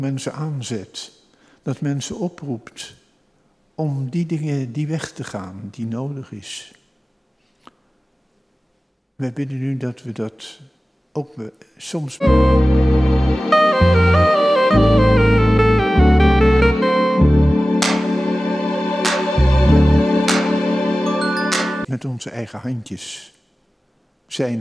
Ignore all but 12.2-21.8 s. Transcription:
Already playing: string section D#3 F3
12.23 reed electric piano G3 A#3 C4, string section C4 G4
12.27 fingered electric bass C2, reed electric piano D#4 A#4, alto saxophone C5
13.52 alto saxophone D#5
13.72 alto saxophone C5
13.81 fingered electric bass F2
13.94 alto saxophone A#4
14.15 alto saxophone D#5
14.35 alto saxophone D5
14.56 alto saxophone C5
14.70 fingered electric bass A1, reed electric piano G3 A3 C4, string section A3, alto saxophone D#5
14.75 reed electric piano D#4 G4, alto saxophone D5
14.83 reed electric piano A4
14.98 alto saxophone C5
15.17 alto saxophone A#4
15.38 alto saxophone A4
15.59 alto saxophone A4
15.79 alto saxophone G4
15.94 fingered electric bass D2, reed electric piano F#3 A3 C4
15.98 string section D3 F#4, reed electric piano D4 A4, alto saxophone F#4
16.19 alto saxophone G4
16.28 fingered electric bass C2
16.40 alto saxophone A4
16.62 alto saxophone A#4
16.82 alto saxophone C5
17.18 fingered electric bass D2, reed electric piano F#3 A3 C4, string section F#4 C5 D5 A5
17.23 reed electric piano D4 A4
17.83 clap
19.06 clap
19.38 fingered electric bass C2
19.65 fingered electric bass D2, reed electric piano F#3 A3 C4
19.70 reed electric piano D4 A4
20.29 clap
21.06 glockenspiel D6
21.21 glockenspiel F#6
21.37 glockenspiel A6
21.53 clap

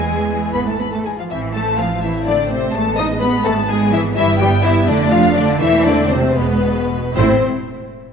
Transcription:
Already playing: double bass section E2, viola section E3 G#3, cello section G#3, violin section G#4 G#5
0.54 double bass section G#1, cello section B3, violin section B4 B5
0.66 cello section A3, violin section A4 A5
0.79 cello section B3, violin section B4 B5
0.91 cello section A3, violin section A4 A5
1.04 cello section G#3, violin section G#4 G#5
1.17 cello section F3, violin section F4 F5
1.29 double bass section A1, viola section E3 C4, cello section E3, violin section E4 E5
1.54 cello section A3, violin section A4 A5
1.79 cello section F3, violin section F4 F5
2.02 cello section E3, viola section A3 C4, violin section E4 E5
2.26 cello section D3, violin section D4 D5
2.50 cello section C3, violin section C4 C5
2.74 double bass section A1, viola section G#3 B3, cello section A3, violin section A4 A5
2.97 cello section D#4, violin section D#5 D#6
3.20 cello section B3, violin section B4 B5
3.44 double bass section G#1, cello section A3, violin section A4 A5
3.69 cello section G#3, violin section G#4 G#5
3.92 cello section E3, violin section E4 E5
4.16 double bass section G1, cello section E3, viola section G3 B3, violin section E4 E5
4.40 cello section G3, violin section G4 G5
4.63 cello section E3, violin section E4 E5
4.87 double bass section F1, cello section D3, viola section A3 D4, violin section D4 D5
5.11 cello section F3, violin section F4 F5
5.36 cello section D3, violin section D4 D5
5.60 double bass section E1, cello section E3, viola section A3 C4, violin section E4 E5
5.85 cello section D3, violin section D4 D5
6.10 cello section C3, violin section C4 C5
6.36 double bass section E1, cello section B2, viola section G#3 B3, violin section B3 B4
7.16 double bass section A1, viola section A3 E4, violin section C4 C5, cello section C4

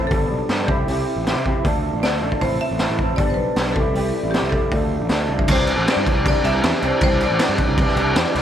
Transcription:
Already playing: marimba C5
0.07 picked electric bass G1, clean electric guitar G3, marimba A4, kick
0.11 clean electric guitar B3 D4 A4, open hi-hat
0.31 picked electric bass B1
0.49 picked electric bass G2, clean electric guitar G3 B3 D4 A4, snare, open hi-hat
0.66 picked electric bass C2, clean electric guitar C4 E4 G4, marimba G4, kick
0.87 picked electric bass C2, clean electric guitar C4 E4 G4, open hi-hat
1.16 picked electric bass A1
1.26 clean electric guitar C4 E4 G4, snare, open hi-hat
1.35 picked electric bass C3
1.46 clean electric guitar C4 E4 G4, kick
1.63 picked electric bass D2, clean electric guitar F3 A3 D4 A4, kick, open hi-hat
1.93 picked electric bass A1
2.03 picked electric bass D2, clean electric guitar F3 A3 D4 A4, marimba D5, snare, open hi-hat
2.21 picked electric bass A1, clean electric guitar F3 A3 D4 A4
2.32 kick
2.40 picked electric bass A1, clean electric guitar E3 C4 E4 A4, marimba C5, kick, open hi-hat
2.61 marimba E5
2.71 picked electric bass A1
2.79 clean electric guitar E3 C4 E4 A4, snare, open hi-hat
2.90 picked electric bass A1
2.99 clean electric guitar E3 C4 E4 A4, kick
3.16 picked electric bass G1, clean electric guitar G3 B3 D4, marimba D5, kick, open hi-hat
3.21 clean electric guitar A4
3.30 marimba C5
3.34 picked electric bass B1, marimba B4
3.56 picked electric bass B1, clean electric guitar G3 B3 D4 A4, snare, open hi-hat
3.73 picked electric bass C2, clean electric guitar G3, marimba A4, kick
3.77 clean electric guitar C4 E4 G4
3.94 picked electric bass C2, clean electric guitar G3 C4 E4 G4, open hi-hat
4.23 picked electric bass A1
4.31 clean electric guitar G3 C4, marimba G4, snare, open hi-hat
4.35 clean electric guitar E4 G4
4.42 picked electric bass C2
4.50 clean electric guitar G3 C4 E4, marimba A4, kick
4.54 clean electric guitar G4
4.72 picked electric bass D2, clean electric guitar F3 A3 D4, kick, open hi-hat
5.00 picked electric bass A1
5.09 picked electric bass D2, clean electric guitar F3 A3 D4, snare, open hi-hat
5.29 picked electric bass C2, clean electric guitar F3 A3 D4
5.39 kick
5.48 picked electric bass C2, clean electric guitar E3 C4, marimba C5, kick, crash
5.52 clean electric guitar D4 G4
5.67 clean electric guitar D4 G4, crash
5.73 clean electric guitar C4
5.77 picked electric bass A1
5.88 clean electric guitar E3 C4 D4, marimba D5, snare, crash
5.92 clean electric guitar G4
5.97 picked electric bass G2
6.06 clean electric guitar D4 G4, kick, crash
6.10 clean electric guitar C4
6.15 picked electric bass C2
6.26 clean electric guitar E3 C4 D4, marimba D5, kick, crash
6.30 clean electric guitar G4
6.44 picked electric bass C2, clean electric guitar C4 D4 G4, marimba E5, crash
6.48 clean electric guitar E3
6.64 picked electric bass E2, clean electric guitar E3 C4 D4 G4, snare, crash
6.82 picked electric bass C2, clean electric guitar C4 D4 G4, marimba C5, crash
7.01 picked electric bass C2, clean electric guitar E3 C4, marimba C5, kick, crash
7.05 clean electric guitar D4 G4
7.20 clean electric guitar D4 G4, marimba D5, crash
7.26 clean electric guitar C4
7.30 picked electric bass A1
7.39 clean electric guitar E3 C4 D4 G4, snare, crash
7.49 picked electric bass G2
7.58 clean electric guitar D4 G4, kick, crash
7.63 clean electric guitar C4
7.68 picked electric bass C2
7.76 clean electric guitar E3 C4 D4, kick, crash
7.80 clean electric guitar G4
7.88 snare
7.95 picked electric bass C2, clean electric guitar E3 C4 D4 G4, crash
8.15 picked electric bass E2, clean electric guitar E3 C4 D4 G4, snare, crash
8.33 picked electric bass C2, clean electric guitar C4 D4 G4, snare, crash

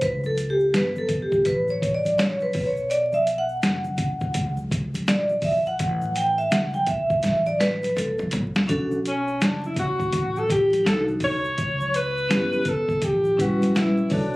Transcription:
0.01 upright bass C#2, vibraphone B4, kick, closed hi-hat, shaker
0.24 vibraphone A4, high conga, shaker
0.38 closed hi-hat, shaker
0.50 vibraphone G4
0.60 shaker
0.74 upright bass G1, vibraphone B4, snare, closed hi-hat, shaker
0.96 vibraphone A4, high conga, shaker
1.09 kick, closed hi-hat, low conga, shaker
1.22 vibraphone G4
1.32 kick, shaker
1.45 upright bass A1, vibraphone B4, kick, closed hi-hat, shaker
1.68 vibraphone C#5, high conga, shaker
1.82 kick, closed hi-hat, shaker
1.95 vibraphone D5
2.05 closed hi-hat, high conga, shaker
2.18 upright bass A#1, vibraphone C#5, snare, closed hi-hat, shaker
2.40 vibraphone B4, high conga, shaker
2.53 upright bass B1, kick, open hi-hat, low conga, shaker
2.66 vibraphone C#5
2.77 shaker
2.90 vibraphone D5, closed hi-hat, shaker
3.12 vibraphone E5, high conga, shaker
3.27 closed hi-hat, shaker
3.38 vibraphone F#5
3.49 shaker
3.62 upright bass F#1, snare, closed hi-hat, shaker
3.84 high conga, shaker
3.98 kick, closed hi-hat, low conga, shaker
4.21 kick, shaker
4.34 upright bass C#2, kick, closed hi-hat, shaker
4.57 high conga, shaker
4.71 kick, closed hi-hat, shaker
4.94 closed hi-hat, high conga, shaker
5.07 upright bass A#1, vibraphone D5, snare, closed hi-hat, shaker
5.29 high conga, shaker
5.42 vibraphone E5, kick, open hi-hat, low conga, shaker
5.66 vibraphone F#5, shaker
5.79 upright bass A1, kick, closed hi-hat, shaker
6.02 high conga, shaker
6.16 vibraphone G5, closed hi-hat, shaker
6.38 vibraphone E5, shaker
6.51 upright bass C#2, vibraphone F#5, snare, closed hi-hat, low conga, shaker
6.74 vibraphone G5, high conga, shaker
6.86 upright bass B1, vibraphone E5, kick, closed hi-hat, low conga, shaker
7.10 kick, shaker
7.23 upright bass A1, kick, snare, closed hi-hat, shaker
7.46 vibraphone D5, high conga, shaker
7.60 vibraphone B4, snare, closed hi-hat, shaker
7.83 closed hi-hat, high conga, shaker
7.96 upright bass A#1, vibraphone A4, closed hi-hat, mid tom, shaker
8.18 mid tom, high conga, shaker
8.31 closed hi-hat, floor tom, low conga, shaker
8.55 snare, shaker
8.67 upright bass B1, vibraphone C#4 D4 F#4 A4, kick, closed hi-hat, shaker
8.91 high conga, shaker
9.05 alto saxophone C#4, closed hi-hat, shaker
9.28 shaker
9.41 upright bass F#1, alto saxophone D4, snare, closed hi-hat, shaker
9.64 alto saxophone E4, high conga, shaker
9.76 alto saxophone F#4, kick, closed hi-hat, low conga, shaker
10.00 kick, shaker
10.12 upright bass A1, kick, closed hi-hat, shaker
10.36 alto saxophone A4, high conga, shaker
10.50 alto saxophone G4, kick, closed hi-hat, shaker
10.73 closed hi-hat, high conga, shaker
10.84 upright bass C2, vibraphone D4 D#4 F#4 A4, alto saxophone A4, snare, closed hi-hat, shaker
11.08 high conga, shaker
11.20 alto saxophone C#5, kick, open hi-hat, low conga, shaker
11.44 shaker
11.58 upright bass C#2, kick, closed hi-hat, shaker
11.81 high conga, shaker
11.94 alto saxophone B4, closed hi-hat, shaker
12.17 shaker
12.29 upright bass G1, vibraphone C#4 E4 G4 B4, snare, closed hi-hat, shaker
12.53 high conga, shaker
12.65 alto saxophone A4, kick, closed hi-hat, low conga, shaker
12.89 kick, shaker
13.02 upright bass A1, alto saxophone G4, kick, closed hi-hat, shaker
13.25 high conga, shaker
13.37 vibraphone G3 C#4 E4 B4, kick, closed hi-hat, shaker
13.41 alto saxophone F#4
13.62 closed hi-hat, high conga, shaker
13.75 upright bass A#1, alto saxophone E4, snare, closed hi-hat, shaker
13.97 high conga, shaker
14.10 upright bass B1, vibraphone D4 F#4 A4 C#5, alto saxophone D4, kick, open hi-hat, low conga, shaker

